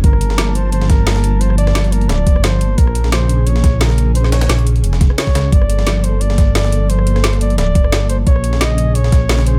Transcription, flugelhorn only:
X:1
M:4/4
L:1/8
Q:"Swing 16ths" 1/4=175
K:Bb
V:1 name="Flugelhorn"
B3 c c B3 | c d2 B d2 c2 | B2 c2 _d2 B2 | c _d2 z3 d2 |
d3 c d2 d2 | c3 d d3 c | _d2 e2 d3 c |]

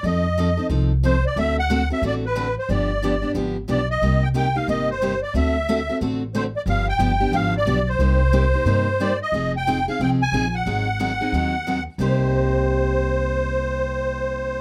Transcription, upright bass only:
X:1
M:4/4
L:1/8
Q:"Swing" 1/4=181
K:Cm
V:1 name="Upright bass" clef=bass
F,,4 C,,4 | D,,4 =A,,,4 | G,,,4 A,,,2 =B,,,2 | C,,4 G,,,4 |
D,,4 =A,,,4 | G,,,2 G,,,2 A,,,2 =B,,,2 | C,,4 G,,4 | F,,,4 C,,2 B,,,2 |
A,,,4 E,,4 | C,,8- | C,,8 |]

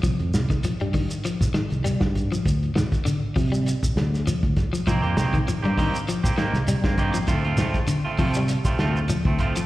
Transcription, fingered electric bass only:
X:1
M:4/4
L:1/16
Q:"Swing 16ths" 1/4=99
K:Cdor
V:1 name="Fingered electric bass" clef=bass
C,, F,, C,,2 z G,,2 z4 C,,2 G,,3 | D,,2 z4 C,3 z D,,3 D,, z2 | C,, F,, C,,2 z G,,2 z4 C,,2 G,,3 | D,,2 z4 C,3 z D,,3 D,, z2 |]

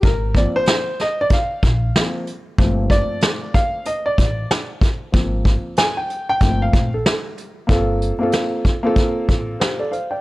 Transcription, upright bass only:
X:1
M:4/4
L:1/16
Q:"Swing 16ths" 1/4=94
K:Gm
V:1 name="Upright bass" clef=bass
_A,,,3 z6 z B,,,2 z4 | G,,,3 z6 z A,,,2 z4 | _A,,,3 z4 z G,,,2 B,,,2 z4 | G,,,3 z6 z A,,,2 z4 |]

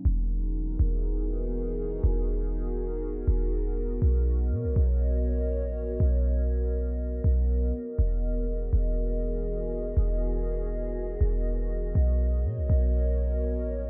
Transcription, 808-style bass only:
X:1
M:4/4
L:1/16
Q:1/4=121
K:Elyd
V:1 name="808-style bass" clef=bass
E,,,6 E,,,8- E,,,2 | E,,,8- E,,,2 E,,,6 | B,,,4 B,, B,,, B,,,6- B,,, A,,,3 | B,,,8- B,,,2 B,,,4 z2 |
E,,,6 E,,,8- E,,,2 | E,,,8- E,,,2 E,,,6 | B,,,4 B,, B,,, B,,,6- B,,, A,,,3 |]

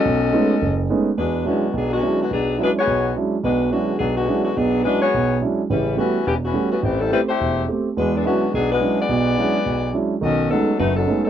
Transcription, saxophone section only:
X:1
M:4/4
L:1/8
Q:"Swing" 1/4=212
K:Bmix
V:1 name="Saxophone section"
[CFAd]6 z2 | [K:Emix] [G,DFB]2 [D,G,B,F]2 [F,B,DG] [D,G,B,F]2 [D,G,B,F] | [F,B,DG]2 [G,DFB] [B,FGc]3 z2 | [G,DFB]2 [D,G,B,F]2 [F,B,DG] [D,G,B,F]2 [D,G,B,F] |
[F,B,DG]2 [G,DFB] [B,FGc]3 z2 | [=G,CEB]2 [E,B,CF]2 [E,B,C=G] [E,B,CF]2 [E,B,CF] | [E,A,=C=G] [=G,CEA] [G,CEB] [A,EG=c]3 z2 | [G,DFB] [F,B,DG] [D,G,B,F]2 [F,B,DG] [G,DFB]2 [B,FGd]- |
[B,FGd]6 z2 | [CFA^d]2 [F,C^DA]2 [A,DFB] [F,CDA]2 [F,CDA] |]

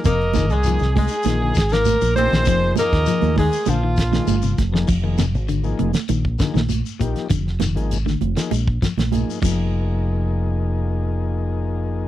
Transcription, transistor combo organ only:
X:1
M:4/4
L:1/16
Q:1/4=99
K:Fdor
V:1 name="Transistor combo organ"
z2 [F,B,EA] z [F,B,EA] z2 [EA] [F,B,EA]2 z4 [F,B,EA]2 | [F,B,EA]6 z4 z [F,B,EA] z3 [F,B,EA] | z [F,B,EA] z3 [F,B,EA]2 z3 [F,B,EA] z3 [F,B,EG]2 | z3 [F,B,EA] z3 [F,B,EA] z4 [F,B,EA]2 [F,B,EA]2- |
[F,B,EA]16 |]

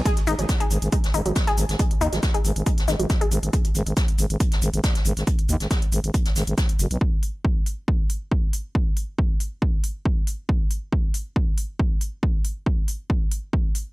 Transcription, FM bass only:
X:1
M:4/4
L:1/16
Q:1/4=138
K:G#m
V:1 name="FM bass" clef=bass
z2 G,,, G,,, z2 G,,, G,,, z2 G,,, G,,, z2 G,,, G,,, | z2 D,, G,,, z2 G,,, G,,, z2 G,,, G,,, z2 G,,, G,,, | z2 G,,, G,,, z2 G,,, G,,, z2 G,,, G,,, z2 G,,, G,,, | z2 D,, G,,, z2 G,,, G,,, z2 G,,, G,,, z2 F,,, B,,, |
z16 | z16 | z16 | z16 |]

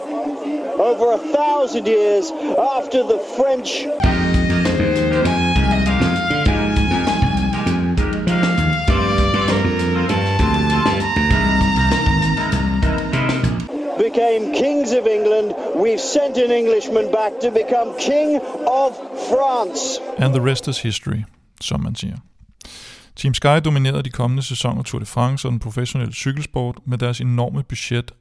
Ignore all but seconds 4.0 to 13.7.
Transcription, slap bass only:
X:1
M:4/4
L:1/16
Q:1/4=99
K:Fdor
V:1 name="Slap bass" clef=bass
F,,3 F,,2 E,,3 F,,2 C,,3 F,, z D, | A,,3 F,, z C,,2 z F,,2 z2 F,2 E,, z | G,,3 G,,2 F,,3 G,,2 D,,3 G,, z D,, | C,,3 C,, z ^G,,,2 z C,,2 z2 C,2 B,,, z |]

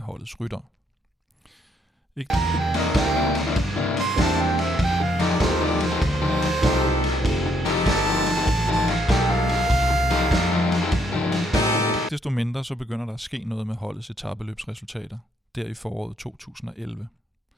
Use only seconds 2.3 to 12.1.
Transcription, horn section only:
X:1
M:4/4
L:1/8
Q:"Swing" 1/4=98
K:F
V:1 name="Horn section"
z [DEB]2 z3 [DEc]2 | z [_EGA]2 z3 [EGA]2 | z [_EGA]2 z3 [EGA]2 | z [_EGA]2 z3 [EGA]2 |]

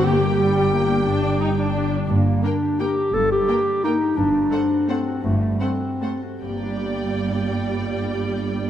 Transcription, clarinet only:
X:1
M:3/4
L:1/8
Q:1/4=168
K:Gm
V:1 name="Clarinet"
G6- | G4- G z | B,2 D2 G2 | A G3 E2 |
D4 C2 | A,2 C3 z | B,6- | B,6 |]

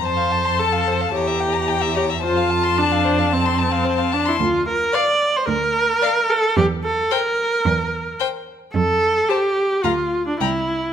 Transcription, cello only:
X:1
M:4/4
L:1/8
Q:1/4=110
K:F
V:1 name="Cello" clef=bass
F,,4 E,,4 | F,,8 | D,,2 z2 D,,2 z2 | E,,2 z2 E,,2 z2 |
F,,2 z2 D,,2 C,,2 |]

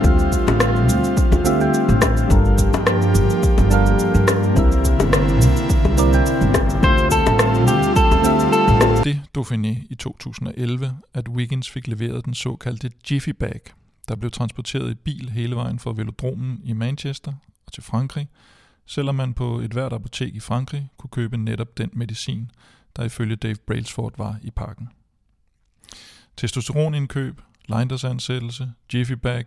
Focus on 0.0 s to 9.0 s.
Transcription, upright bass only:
X:1
M:4/4
L:1/16
Q:"Swing 16ths" 1/4=106
K:Dm
V:1 name="Upright bass" clef=bass
D,,2 z A,,,3 D,, z2 D,,2 z2 A,,,2 z | G,,,2 z G,,3 G,,, z2 G,,,2 z2 G,,2 z | C,,2 z G,,,3 C,, z2 C,,2 z2 G,,,2 z | D,,2 z A,,,3 D,, z2 D,,2 z2 A,,,2 z |]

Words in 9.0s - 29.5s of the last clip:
det Dauphiné i 2011, at Wiggins fik leveret den såkaldte Jiffy Bag, der blev transporteret i bil hele vejen fra velodromen i Manchester og til Frankrig, selvom man på et hvert apotek i Frankrig kunne købe netop den medicin, der ifølge Dave Brailsford var i pakken. Testosteronindkøb, ansættelse, Jiffy Bag